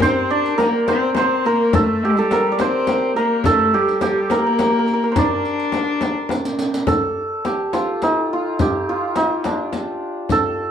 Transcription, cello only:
0.02 C4
0.31 D4
0.60 A#3
0.88 C4
1.15 C4
1.45 A#3
1.73 A3
2.03 G3
2.60 C4
3.17 A#3
3.46 A3
3.74 G3
4.03 G3
4.31 A#3
5.17 D4

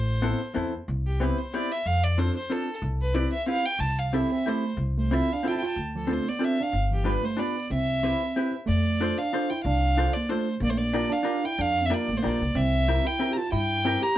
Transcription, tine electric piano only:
4.14 C4
4.32 C4
4.48 A3
4.97 A3
5.15 C4
5.33 D4
5.47 E4 F4
5.55 E4
5.63 F4
5.96 F3
6.10 A3
6.29 B3
6.43 C4
6.60 D4
6.91 E3
7.08 G3
7.23 A3
7.40 B3
7.71 C4
8.66 A3
9.18 D4
9.51 E4
9.66 D4
10.17 A#3
10.32 A3
10.62 A#3
10.69 A3
10.77 A#3
11.10 D4
11.44 E4
11.59 D4
11.81 C4
11.91 A#3
12.13 A3 A#3
12.19 A#3
12.55 C4
13.05 E4
13.31 G4
13.36 F4
13.52 E4
14.02 G4

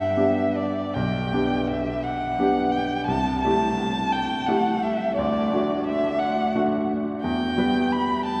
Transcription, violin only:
Already playing: E5
0.56 D5
0.94 G5
1.67 E5
2.03 F#5
2.72 G5
3.06 A5
3.41 A5
4.12 G5
4.46 F#5
4.82 E5
5.17 D5
5.86 E5
6.19 F#5
7.23 G5
7.92 B5
8.26 A5

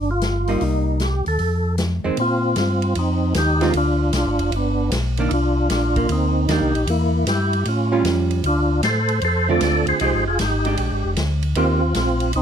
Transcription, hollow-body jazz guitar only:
0.48 G3 A#3 D#4
2.04 D#3 G#3 C4
3.61 D3 G#3 C4 F4
5.19 D#3 A#3 D4
5.97 A#3
6.49 D#3 A#3 D4
7.92 G3 C#4 F4
9.49 D3 A3 C4 F4
10.01 F3 G#3 D#4 G4
10.66 G#3 D4 G4
11.56 D#3 A#3 C4 G4

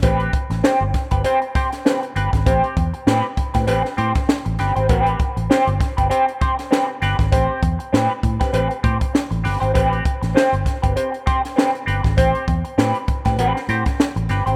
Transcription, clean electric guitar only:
0.03 C4 G4 B4
0.50 muted clean electric guitar stroke
0.63 C4 G4 C5
0.95 muted clean electric guitar stroke
1.11 C4 G4 B4
1.24 C4 G4 C5
1.42 muted clean electric guitar stroke
1.55 C4 G4 C5
1.72 muted clean electric guitar stroke
1.85 C4 G4 B4
2.02 muted clean electric guitar stroke
2.16 C4 G4 B4
2.33 muted clean electric guitar stroke
2.46 C4 G4 C5
2.94 muted clean electric guitar stroke
3.07 C4 G4 B4
3.37 muted clean electric guitar stroke
3.54 C4 G4 B4
3.67 C4 G4 B4
3.84 muted clean electric guitar stroke
3.97 C4 G4 C5
4.15 muted clean electric guitar stroke
4.28 muted clean electric guitar stroke
4.45 muted clean electric guitar stroke
4.59 C4 G4 B4
4.76 C4 G4 C5
4.89 B3 F#4 A#4
5.01 C4 G4 B4
5.36 muted clean electric guitar stroke
5.50 C4 G4 C5
5.80 muted clean electric guitar stroke
5.97 C4 G4 B4
6.10 C4 G4 C5
6.28 muted clean electric guitar stroke
6.41 C4 G4 C5
6.58 muted clean electric guitar stroke
6.71 C4 G4 B4
6.88 muted clean electric guitar stroke
7.02 C4 G4 B4
7.32 C4 G4 C5
7.79 muted clean electric guitar stroke
7.93 C4 G4 B4
8.23 muted clean electric guitar stroke
8.40 C4 G4 B4
8.53 C4 G4 B4
8.70 muted clean electric guitar stroke
8.83 C4 G4 C5
9.00 muted clean electric guitar stroke
9.14 muted clean electric guitar stroke
9.31 muted clean electric guitar stroke
9.44 C4 G4 B4
9.60 C4 G4 C5
9.74 C4 G4 B4
10.22 muted clean electric guitar stroke
10.35 C4 G4 C5
10.65 muted clean electric guitar stroke
10.82 C4 G4 B4
10.96 C4 G4 C5
11.12 muted clean electric guitar stroke
11.26 C4 G4 C5
11.43 muted clean electric guitar stroke
11.56 C4 G4 B4
11.73 muted clean electric guitar stroke
11.86 C4 G4 B4
12.03 muted clean electric guitar stroke
12.17 C4 G4 C5
12.64 muted clean electric guitar stroke
12.78 C4 G4 B4
13.08 muted clean electric guitar stroke
13.25 C4 G4 B4
13.39 C4 G4 B4
13.55 muted clean electric guitar stroke
13.69 C4 G4 C5
13.86 muted clean electric guitar stroke
14.00 muted clean electric guitar stroke
14.16 muted clean electric guitar stroke
14.29 C4 G4 B4
14.46 C4 G4 C5

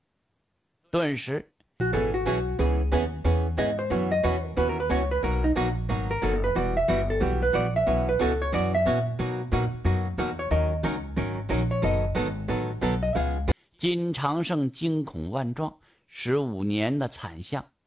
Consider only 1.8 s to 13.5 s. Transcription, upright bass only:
Already playing: A#1
1.93 G#1
2.26 B1
2.59 C#2
2.92 D#2
3.24 E2
3.58 G#2
3.91 F#2
4.24 E2
4.57 D#2
4.90 C#2
5.23 B1
5.56 A#1
5.89 G#1
6.22 F#1
6.55 E1
6.88 G1
7.21 B1
7.54 A#1
7.87 B1
8.20 C#2
8.53 F#2
8.86 A#2
9.19 B2
9.52 A#2
9.73 muted upright bass stroke
9.84 F#2
10.18 E2
10.51 D#2
10.84 C#2
11.17 G#1
11.50 A#1
11.83 F#1
12.16 G#1
12.49 A1
12.82 B1
13.15 C#2
13.48 D#2

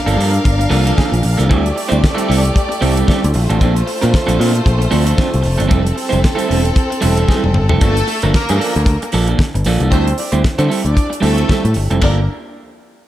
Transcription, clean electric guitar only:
0.06 F3 A#3 D4 A4
0.18 F3 A#3 D4 A4
0.32 muted clean electric guitar stroke
0.44 muted clean electric guitar stroke
0.59 muted clean electric guitar stroke
0.70 F3 A#3 D4 A4
0.85 F3 A#3 D4 A4
0.97 F3 A#3 D4 A4
1.12 muted clean electric guitar stroke
1.23 muted clean electric guitar stroke
1.38 F3 A#3 D4 A4
1.49 G3 C4 E4 A4
1.63 muted clean electric guitar stroke
1.75 muted clean electric guitar stroke
1.88 G3 C4 E4 C5
2.01 muted clean electric guitar stroke
2.15 G3 C4 E4 A4
2.28 G3 C4 E4 A4
2.43 muted clean electric guitar stroke
2.54 muted clean electric guitar stroke
2.69 muted clean electric guitar stroke
2.81 G3 C4 E4 A4
2.96 G3 C4 E4 A4
3.07 G3 C4 E4 A4
3.23 muted clean electric guitar stroke
3.34 muted clean electric guitar stroke
3.49 F3 C4 D4 A4
3.61 F3 C4 D4 A4
3.75 muted clean electric guitar stroke
3.87 muted clean electric guitar stroke
4.01 F3 C4 D4 A#4
4.12 muted clean electric guitar stroke
4.27 F3 C4 D4 A4
4.39 F3 C4 D4 A4
4.53 muted clean electric guitar stroke
4.66 muted clean electric guitar stroke
4.79 muted clean electric guitar stroke
4.91 F3 C4 D4 A4
5.05 F3 C4 D4 A4
5.17 F3 C4 D4 A4
5.31 muted clean electric guitar stroke
5.42 muted clean electric guitar stroke
5.58 F3 C4 D4 A4
5.68 G3 C4 E4 A4
5.83 muted clean electric guitar stroke
5.95 muted clean electric guitar stroke
6.09 G3 C4 E4 C5
6.22 muted clean electric guitar stroke
6.35 G3 C4 E4 A4
6.48 G3 C4 E4 A4
6.63 muted clean electric guitar stroke
6.76 muted clean electric guitar stroke
6.90 muted clean electric guitar stroke
7.01 G3 C4 E4 A4
7.17 G3 C4 E4 A4
7.28 G3 C4 E4 A4
7.44 muted clean electric guitar stroke
7.55 muted clean electric guitar stroke
7.69 G3 C4 E4 A4
7.80 F3 A#3 D4 A4
7.96 muted clean electric guitar stroke
8.08 muted clean electric guitar stroke
8.23 F3 A#3 D4 A#4
8.35 muted clean electric guitar stroke
8.49 F3 A#3 D4 A4
8.60 F3 A#3 D4 A4
8.75 muted clean electric guitar stroke
8.87 muted clean electric guitar stroke
9.03 muted clean electric guitar stroke
9.13 F3 A#3 D4 A4
9.29 F3 A#3 D4 A4
9.39 muted clean electric guitar stroke
9.54 muted clean electric guitar stroke
9.66 F3 A#3 D4 A4
9.82 F3 A#3 D4 A4
9.93 G3 C4 E4 A4
10.08 muted clean electric guitar stroke
10.20 muted clean electric guitar stroke
10.32 G3 C4 E4 C5
10.44 muted clean electric guitar stroke
10.59 G3 C4 E4 A4
10.69 G3 C4 E4 A4
10.83 muted clean electric guitar stroke
10.95 muted clean electric guitar stroke
11.10 muted clean electric guitar stroke
11.21 G3 C4 E4 A4
11.37 G3 C4 E4 A4
11.49 G3 C4 E4 A4
11.64 muted clean electric guitar stroke
11.77 muted clean electric guitar stroke
11.90 G3 C4 E4 A4
12.01 F3 A#3 D4 A4

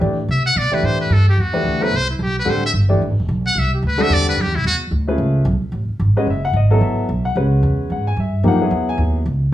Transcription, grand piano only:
0.00 E3 A3 D4 G4 D5
0.71 E3 A3 D4 G4 D5
1.53 E3 A3 D4 G4 B4
1.81 F#3 B3 E4 A4 C5
2.45 D3 G3 C4 F#4 A4
2.89 E3 A3 D4 G4 D5
3.98 D3 G3 C4 F#4 A4
5.07 A3 C#4 F4 G#4 B4
6.17 G#3 C#4 F#4 B4 D#5
6.30 E5
6.45 F#5
6.56 D#5
6.71 F#3 B3 E4 A4
6.83 E5
7.25 F#5
7.36 G#3 C#4 F#4 B4
7.92 F#5
8.07 G#5
8.20 E5
8.44 F3 A#3 D#4 G4
8.48 F#5
8.61 F#3 B3 E4 G#4
8.89 G#5

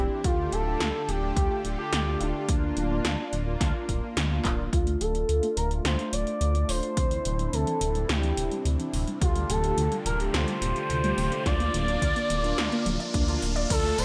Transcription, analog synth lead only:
Already playing: G4
0.24 F4
0.52 A4
1.08 G4
1.79 G4
2.21 D4
4.73 F4
5.01 A4
5.57 A#4
5.85 C5
6.13 D5
6.69 C5
7.54 A4
8.10 G4
9.22 F4
9.50 A4
10.06 A#4
10.34 C5
11.46 D5
13.70 A4
13.98 C5

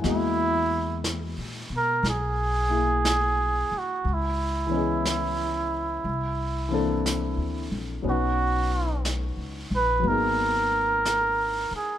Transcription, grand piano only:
Already playing: G#5
0.00 E3 G#3 A#3 D#5
0.05 F#4
2.69 A#3 E4 G#4
4.67 E3 B3
4.71 C#4 D#5
4.77 G#4
6.69 E3 A#3 C4
6.73 D4 A4
8.02 F#3 B3 C#4
8.07 D#4 B4
10.00 F#3 A#3
10.05 B3 D#4
10.10 G#4

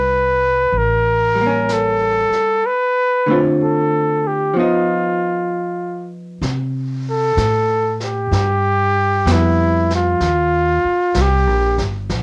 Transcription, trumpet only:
Already playing: B4
0.78 A#4
1.73 A4
2.66 B4
3.63 A4
4.27 G4
4.57 F4
7.11 A4
8.05 G4
9.32 E4
9.96 F4
11.21 G4

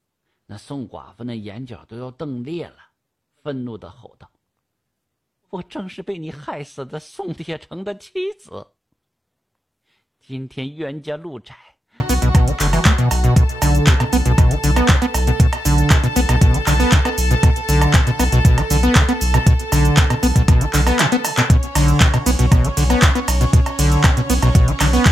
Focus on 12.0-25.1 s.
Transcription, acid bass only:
12.09 B3
12.22 B2
12.35 B2
12.47 E3
12.60 D3
12.73 E3
12.86 A3
12.98 B2
13.24 B2
13.36 B2
13.62 D3
13.87 B2
14.00 B2
14.13 B3
14.26 B2
14.38 B2
14.51 E3
14.64 D3
14.76 B3
14.89 B2
15.02 B3
15.27 B2
15.40 B2
15.65 D3
15.91 B2
16.03 B2
16.16 B3
16.29 B2
16.41 B2
16.54 E3
16.67 D3
16.80 B3
16.92 B2
17.05 B3
17.31 B2
17.43 B2
17.69 D3
17.94 B2
18.07 B2
18.19 B3
18.32 B2
18.45 B2
18.58 E3
18.70 D3
18.83 B3
18.96 B2
19.09 B3
19.34 B2
19.47 B2
19.72 D3
19.97 B2
20.10 B2
20.23 B3
20.36 B2
20.48 B2
20.61 E3
20.74 D3
20.87 B3
20.99 B2
21.12 B3
21.37 B2
21.50 B2
21.75 D3
22.01 B2
22.14 B2
22.26 B3
22.39 B2
22.52 B2
22.64 E3
22.77 D3
22.90 B3
23.03 B2
23.15 B3
23.41 B2
23.53 B2
23.79 D3
24.04 B2
24.17 B2
24.30 B3
24.42 B2
24.55 B2
24.68 E3
24.80 D3
24.93 B3
25.06 B2

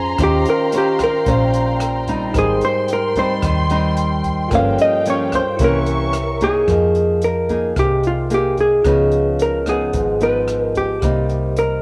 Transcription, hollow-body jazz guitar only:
0.23 G4
0.50 A#4
0.78 G4
1.04 A#4
2.39 G#4
2.65 C5
2.93 A#4
3.19 C5
4.55 F5
4.82 D#5
5.10 C#5
5.35 C5
5.64 A#4
6.44 G#4
7.25 A#4
7.79 G4
8.07 F4
8.34 G4
8.61 G#4
9.42 A#4
9.69 G#4
10.23 B4
10.63 A#4
10.77 G4
11.59 A#4

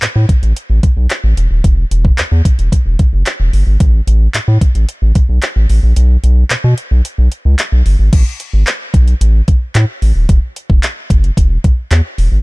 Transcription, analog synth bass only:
0.02 A2
0.16 A2
0.43 A1
0.70 A1
0.97 B1
1.24 A1
1.37 E1
1.51 D#1
1.64 E1
1.91 E1
2.18 E2
2.32 E2
2.59 E1
2.86 E1
3.13 F#1
3.40 E1
3.53 G1
3.67 G#1
3.80 A1
4.07 A1
4.34 A2
4.48 A2
4.75 A1
5.02 A1
5.29 B1
5.56 A1
5.70 A1
5.83 A#1
5.97 B1
6.24 B1
6.51 B2
6.64 B2
6.91 B1
7.18 B1
7.45 C#2
7.72 B1
7.86 G1
7.99 G#1
8.13 A1
8.53 G#1
8.94 B1
9.21 A1
9.75 A2
10.02 A1
10.16 D#1
10.29 E1
10.70 E1
11.10 F#1
11.37 E1
11.91 E2
12.18 E1
12.32 G#1

